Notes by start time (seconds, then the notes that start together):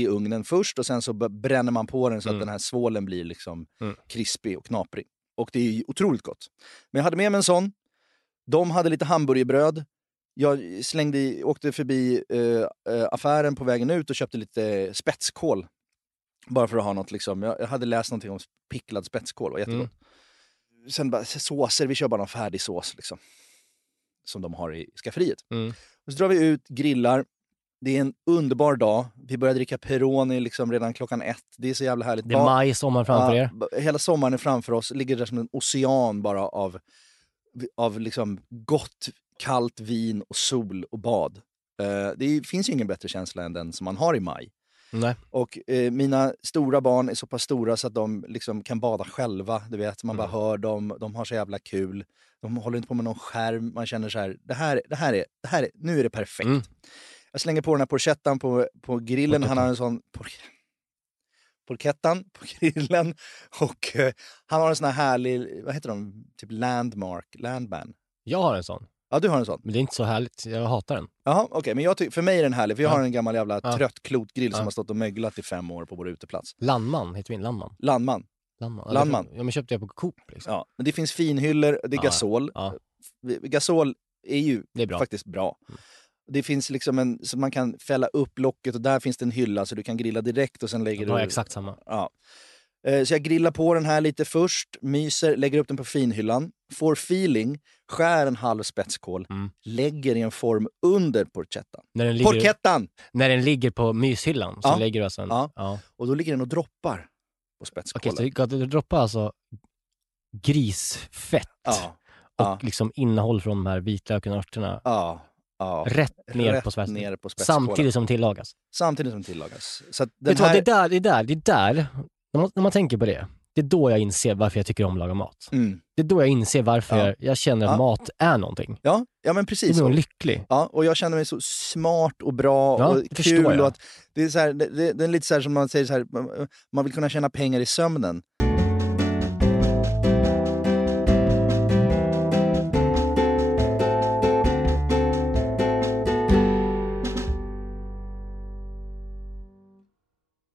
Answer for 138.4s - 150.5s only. Already playing: B1 B2 A3 D4 F#4
138.57 F#2 F#3, kick, snare
138.78 snare
138.98 A3 D4 F#4, cross-stick, snare
139.19 kick, snare
139.40 A1 A2 G3 C4 E4, kick, snare
139.60 A1, cross-stick, snare
139.82 snare
140.03 G3 C4 E4, kick, snare
140.23 E2 E3, kick, cross-stick, snare
140.44 snare
140.64 G3 C4 E4, snare
140.86 kick, snare
141.07 A1 A2 G3 C4 E4, kick, cross-stick, snare
141.27 A1, snare
141.49 cross-stick, snare
141.69 G3 C4 E4, kick, snare
141.90 E2 E3, kick, snare
142.11 snare
142.31 G3 C4 E4, cross-stick, snare
142.53 kick, snare
142.73 D2 D3 C4 F#4 A4, kick, snare
142.94 D2, cross-stick, snare
143.16 C4 F#4 A4, snare
143.37 kick, snare
143.57 A1 A2, kick, cross-stick, snare
143.79 C4 F#4 A4, snare
144.01 snare
144.22 C4 F#4 A4, kick, snare
144.44 D2 D3 C4 F#4 A4, kick, cross-stick, snare
144.65 D2, snare
144.89 C4 F#4 A4, cross-stick, snare
145.11 kick, snare
145.34 A1 A2, kick, snare
145.58 C4 F#4 A4, snare
145.82 cross-stick, snare
146.05 B3 F#4 A4, kick, snare
146.28 G1 G3 B3 F#4, kick, crash
146.34 A4
147.03 snare
147.15 snare
147.28 kick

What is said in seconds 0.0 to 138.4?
i ugnen först och sen så bränner man på den så att Mm. den här svålen blir liksom Mm. krispig och knaprig. Och det är ju otroligt gott. Men jag hade med mig en sån. De hade lite hamburgerbröd. Jag slängde i, åkte förbi eh, eh, affären på vägen ut och köpte lite spetskål. Bara för att ha något liksom. Jag, hade läst någonting om picklad spetskål och jättegott. Sen bara såser, vi kör bara någon färdig sås liksom. Som de har i skafferiet. Mm. Och så drar vi ut, grillar. Det är en underbar dag. Vi börjar dricka Peroni liksom redan klockan ett. Det är så jävla härligt. Det är maj, sommar framför er. Hela sommaren är framför oss. Ligger där som en ocean bara av, av liksom gott, kallt vin och sol och bad. Eh, det finns ju ingen bättre känsla än den som man har i maj. Nej. Och eh, mina stora barn är så pass stora så att de liksom kan bada själva. Du vet, man bara Mm. hör dem, de har så jävla kul. De håller inte på med någon skärm. Man känner så här, det här, det här, är, det här är, nu är det perfekt. Mm. Jag slänger på den här porchettan på, på grillen. Han har en sån... Por, porchettan på grillen. Och eh, han har en sån här härlig, vad heter de? Typ landmark, landman. Jag har en sån, Ja, du har en sån. men det är inte så härligt. Jag hatar den. Jaha, okej. men jag ty- för mig är den härlig, för jag Ja. har en gammal jävla Ja. trött klotgrill som Ja. har stått och möglat i fem år på vår uteplats. Landman, heter min Landman. Landman. Landman. Landman. Ja, men köpte jag på Coop. Liksom. Ja, men det finns finhyllor, det är gasol. Gasol är ju det är bra. Mm. faktiskt bra. Det finns liksom en, så man kan fälla upp locket och där finns det en hylla så du kan grilla direkt och sen lägger Då har du... jag exakt samma. Ja. Eh, Så jag grillar på den här lite först, myser, lägger upp den på finhyllan, får feeling, skär en halv spetskål, Mm. lägger i en form under porchettan. När den ligger, Porchettan! när den ligger på myshyllan så Ja. lägger du alltså en... Ja. ja. Och då ligger den och droppar på Okej, spetskålen. så du droppar alltså grisfett Ja, och liksom innehåll från de här vitlöken och örterna ja, ja. rätt ner Rätt på spetskålen. Samtidigt som tillagas. Samtidigt som tillagas. Så den du vad, här... det är där, det är där, det är där, när man, när man tänker på det, det är då jag inser varför jag tycker om att laga mat. Mm. Det är då jag inser varför Ja. jag, jag känner att Ja. mat är någonting. Ja, ja, men Jag precis. blir så. nog lycklig. Ja, och jag känner mig så smart och bra Ja, och kul. jag. Och att det, är så här, det, det, det är lite så här som man säger, så här, man- vill kunna tjäna pengar i sömnen.